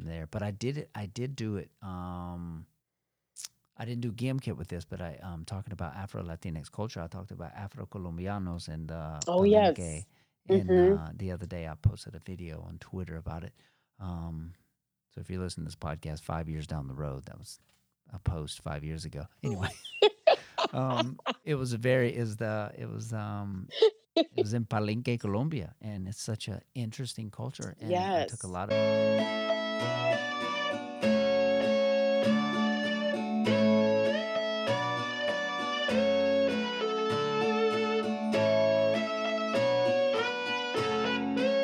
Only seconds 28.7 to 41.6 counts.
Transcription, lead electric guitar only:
28.70 29.21 C#5 medium
29.19 29.49 E5 loud
29.50 30.12 E5 loud
30.12 30.68 D5 medium
31.03 31.60 C#5 medium
31.61 32.23 C#5 medium
32.23 33.11 D5 medium
33.47 34.09 C#5 medium
34.07 34.35 E5 loud
34.36 34.68 E5 medium
34.67 35.28 D5 medium
35.29 35.89 D5 medium
35.89 36.48 C#5 medium
36.49 36.78 B4 medium
36.81 37.99 A4 medium
38.35 38.95 C#5 medium
38.95 39.24 E5 loud
39.25 39.54 E5 loud
39.55 40.18 C#5 medium
40.14 40.75 B4 medium
40.75 41.05 A4 medium
41.05 41.14 B4 medium
41.37 41.63 C#5 medium

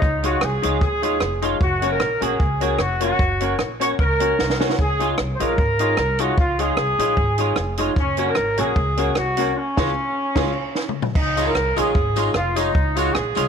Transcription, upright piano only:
0.23 0.37 D#4 medium
0.23 0.37 F4 medium
0.23 0.38 G#4 medium
0.23 0.38 C#5 medium
0.42 0.46 G#4 soft
0.42 0.46 C#5 soft
0.62 0.76 D#4 medium
0.62 0.77 F4 medium
0.62 0.77 G#4 medium
0.62 0.77 C#5 loud
1.02 1.16 D#4 medium
1.02 1.16 F4 medium
1.02 1.16 G#4 medium
1.02 1.17 C#5 loud
1.42 1.56 D#4 medium
1.42 1.56 F4 medium
1.42 1.56 G#4 medium
1.42 1.57 C#5 loud
1.81 1.96 C#4 medium
1.81 1.96 F#4 medium
1.81 1.96 A#4 medium
1.81 1.96 C#5 loud
2.01 2.05 A#4 soft
2.01 2.05 C#5 soft
2.21 2.35 C#4 medium
2.21 2.35 F#4 medium
2.21 2.36 A#4 medium
2.21 2.36 C#5 medium
2.60 2.75 C#4 medium
2.60 2.75 F#4 medium
2.60 2.75 A#4 medium
2.60 2.76 C#5 loud
3.00 3.15 C#4 medium
3.00 3.15 F#4 medium
3.00 3.15 A#4 medium
3.00 3.15 C#5 loud
3.40 3.55 C#4 medium
3.40 3.55 F#4 medium
3.40 3.55 A#4 medium
3.40 3.55 C#5 medium
3.60 3.64 A#4 soft
3.60 3.64 C#5 soft
3.80 3.94 C#4 medium
3.80 3.95 F#4 medium
3.80 3.95 A#4 medium
3.80 3.95 C#5 loud
4.20 4.34 C#4 medium
4.20 4.35 F#4 medium
4.20 4.35 A#4 medium
4.20 4.35 C#5 loud
4.59 4.74 C#4 medium
4.59 4.74 F#4 medium
4.59 4.74 A#4 medium
4.59 4.74 C#5 loud
4.99 5.14 D#4 medium
4.99 5.14 F4 medium
4.99 5.14 G#4 medium
4.99 5.14 C#5 medium
5.18 5.23 G#4 soft
5.18 5.23 C#5 soft
5.40 5.54 D#4 medium
5.40 5.54 F4 medium
5.40 5.54 G#4 medium
5.40 5.54 C#5 medium
5.80 5.94 D#4 medium
5.80 5.94 F4 medium
5.80 5.94 G#4 medium
5.80 5.94 C#5 medium
6.19 6.33 D#4 medium
6.19 6.33 F4 medium
6.19 6.34 G#4 medium
6.19 6.34 C#5 medium
6.59 6.73 D#4 medium
6.59 6.73 F4 medium
6.59 6.73 G#4 medium
6.59 6.73 C#5 medium
6.78 6.82 G#4 soft
6.78 6.82 C#5 soft
6.99 7.13 D#4 medium
6.99 7.13 F4 medium
6.99 7.13 G#4 medium
6.99 7.13 C#5 medium
7.38 7.52 D#4 medium
7.38 7.53 F4 medium
7.38 7.53 G#4 medium
7.38 7.53 C#5 loud
7.78 7.92 D#4 medium
7.78 7.92 F4 medium
7.78 7.92 G#4 medium
7.78 7.93 C#5 loud
8.18 8.32 C#4 medium
8.18 8.32 F#4 medium
8.18 8.32 A#4 medium
8.18 8.33 C#5 medium
8.58 8.72 C#4 medium
8.58 8.72 F#4 medium
8.58 8.72 A#4 medium
8.58 8.72 C#5 medium
8.97 9.12 C#4 loud
8.97 9.12 F#4 medium
8.97 9.12 A#4 medium
8.97 9.12 C#5 loud
9.37 9.51 C#4 medium
9.37 9.51 F#4 medium
9.37 9.52 A#4 medium
9.37 9.52 C#5 loud
9.77 9.90 C#4 medium
9.77 9.90 F4 medium
9.77 9.90 G#4 medium
9.77 9.90 C#5 medium
10.35 10.50 C#4 loud
10.35 10.50 F4 medium
10.35 10.51 G#4 medium
10.35 10.51 C#5 loud
11.36 11.50 D#4 medium
11.36 11.51 F4 medium
11.36 11.51 G#4 medium
11.36 11.51 C#5 medium
11.55 11.60 G#4 soft
11.55 11.60 C#5 soft
11.76 11.90 D#4 medium
11.76 11.91 F4 medium
11.76 11.91 G#4 medium
11.76 11.91 C#5 loud
12.16 12.30 D#4 medium
12.16 12.30 F4 medium
12.16 12.31 G#4 medium
12.16 12.31 C#5 medium
12.56 12.70 D#4 medium
12.56 12.70 F4 medium
12.56 12.70 G#4 medium
12.56 12.70 C#5 loud
12.96 13.10 D#4 medium
12.96 13.10 F4 medium
12.96 13.10 G#4 medium
12.96 13.10 C#5 medium
13.36 13.48 D#4 medium
13.36 13.48 F4 medium
13.36 13.48 G#4 medium
13.36 13.48 C#5 medium

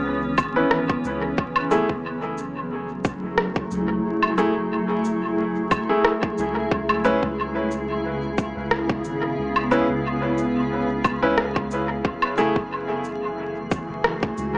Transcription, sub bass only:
0.00 0.38 C#2 medium
0.38 1.02 G#1 medium
1.04 1.34 C#2 medium
1.38 1.86 F#1 medium
1.89 3.19 F#1 medium
3.23 3.68 F#1 loud
3.71 4.01 C#2 loud
4.04 4.53 F#1 loud
4.56 5.86 F#1 medium
6.38 6.68 C#2 medium
6.71 7.19 C#2 medium
7.23 8.53 C#2 medium
8.56 9.02 C#2 loud
9.05 9.34 G#1 loud
9.38 9.86 C#2 medium
9.89 11.19 C#2 medium
11.23 12.02 C#2 medium
12.05 12.53 F#1 medium
12.56 13.86 F#1 medium
13.89 14.35 F#1 medium
14.38 14.57 C#2 loud

